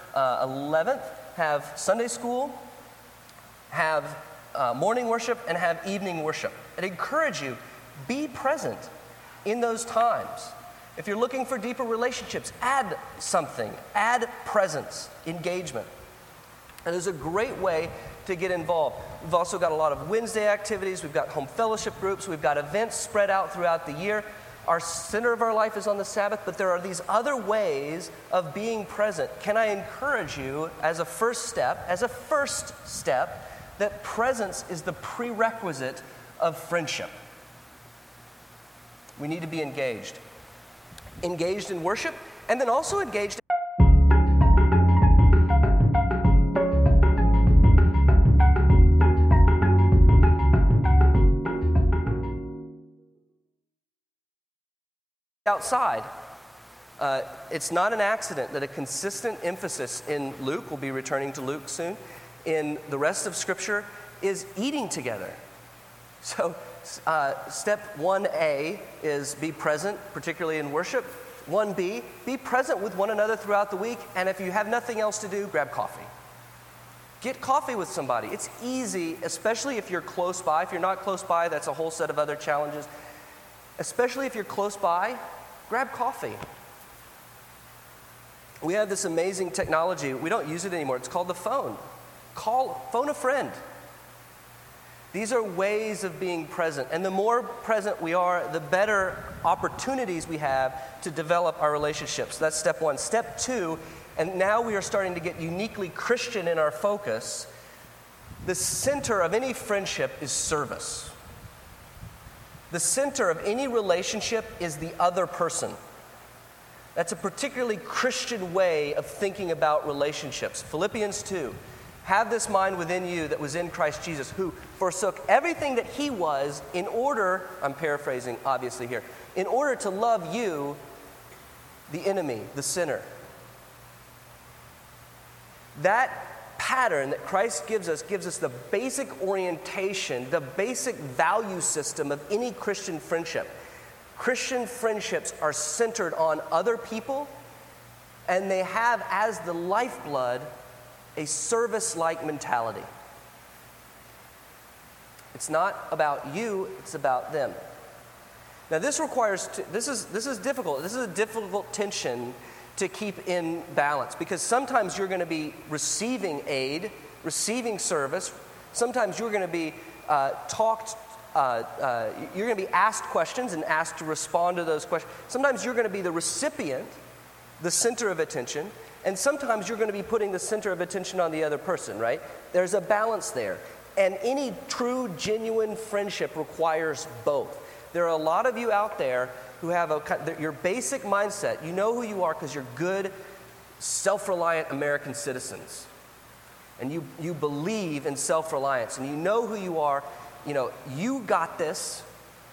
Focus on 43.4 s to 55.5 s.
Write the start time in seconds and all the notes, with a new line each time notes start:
43.50 F5
43.78 C#2 F3 G#3 C#4 G#4, kick, high agogo, shaker
44.09 F3 G#3 C#4 D#4 G#5, cross-stick, high agogo, shaker
44.26 C#2, shaker
44.41 A#5, kick, low woodblock, shaker
44.57 cross-stick, high agogo
44.70 F2 F3 G#3 C#4 G4 G#5, cross-stick, shaker
44.79 G#4
44.88 high agogo, shaker
44.97 A#5
45.02 D#2 G#5, kick, shaker
45.19 kick, mid tom, high agogo
45.33 cross-stick, open hi-hat, shaker
45.49 C#2 F5, high agogo, shaker
45.63 kick, cross-stick, low woodblock, shaker
45.80 mid tom
45.94 B1 F5, high agogo, shaker
46.11 cross-stick, shaker
46.23 F3 G#3 C#4 G#4, kick, high agogo, shaker
46.54 F3 G#3 C#4 G#4 C#5, cross-stick, high agogo, shaker
46.72 C#2, shaker
46.86 kick, low woodblock, shaker
47.03 cross-stick, high agogo
47.15 G#1 E3 G#3 C#4 G#4 G#5, shaker
47.22 F3
47.34 high agogo, shaker
47.47 D#2, kick, shaker
47.64 kick, mid tom, high agogo
47.78 cross-stick, open hi-hat, shaker
47.94 C#2, high agogo, shaker
48.08 kick, cross-stick, low woodblock, shaker
48.25 C#2, mid tom
48.39 F#5, high agogo, shaker
48.56 C#2, cross-stick, shaker
48.68 D#2 D#3 A#3 C#4 F#4, kick, high agogo, shaker
48.99 D#3 A#3 C#4 F#4 G#5, cross-stick, high agogo, shaker
49.17 D#2, shaker
49.31 A#5, kick, low woodblock, shaker
49.48 cross-stick, high agogo
49.60 F#2 D#3 A#3 C#4 F4 G#5, cross-stick, shaker
49.69 F#4
49.79 high agogo, shaker
49.92 D#2, kick, shaker
50.09 kick, mid tom, high agogo
50.23 G#5, cross-stick, open hi-hat, shaker
50.39 C#2, high agogo, shaker
50.53 kick, cross-stick, low woodblock, shaker
50.70 mid tom
50.84 C#2 F#5, high agogo, shaker
51.01 cross-stick, shaker
51.13 D#3 A#3 C#4 F#4, kick, high agogo, shaker
51.44 D#3 A#3 C#4 F4, cross-stick, high agogo, shaker
51.53 F#4
51.61 D#2, shaker
51.75 kick, low woodblock, shaker
51.92 cross-stick, high agogo
52.05 A#1 D#3 A#3 C#4 F#4, cross-stick, mid tom, shaker
52.23 high agogo, shaker
52.99 F#4 A#4
53.15 F4 G#4
53.29 F#4
53.46 D#4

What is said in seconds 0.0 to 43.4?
uh, 11th, have Sunday school, have uh, morning worship, and have evening worship. I'd encourage you be present in those times. If you're looking for deeper relationships, add something, add presence, engagement. And there's a great way to get involved. We've also got a lot of Wednesday activities, we've got home fellowship groups, we've got events spread out throughout the year. Our center of our life is on the Sabbath, but there are these other ways of being present. Can I encourage you as a first step, as a first step, that presence is the prerequisite of friendship? We need to be engaged. Engaged in worship, and then also engaged